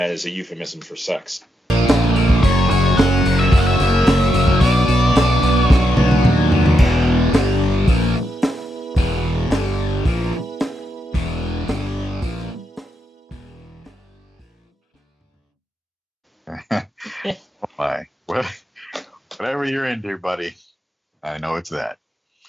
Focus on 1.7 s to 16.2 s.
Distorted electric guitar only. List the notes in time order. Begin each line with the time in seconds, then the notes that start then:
Already playing: A#3 D4 F4
1.88 D3
2.16 A#3
2.43 F#2
2.70 F#4
2.97 C#4
3.25 A#3
3.52 F#4
3.80 A#3
4.07 F#3
4.34 A#3
4.61 B2
4.88 F#4
5.16 D4
5.43 B3
5.70 F#4
5.97 B3
6.25 F#3
6.52 B3
6.79 E2 B2 E3
7.33 G2 D3 G3
7.88 A#2 F3 A#3
8.97 E2 B2 E3
9.51 G2 D3 G3
10.06 A#2 F3 A#3
11.14 E2 B2 E3
11.68 G2 D3 G3
12.22 A#2 F3 A#3
13.31 E2 B2 E3
13.85 G2 D3 G3
14.39 A#2 F3 A#3
14.93 D3 A3 D4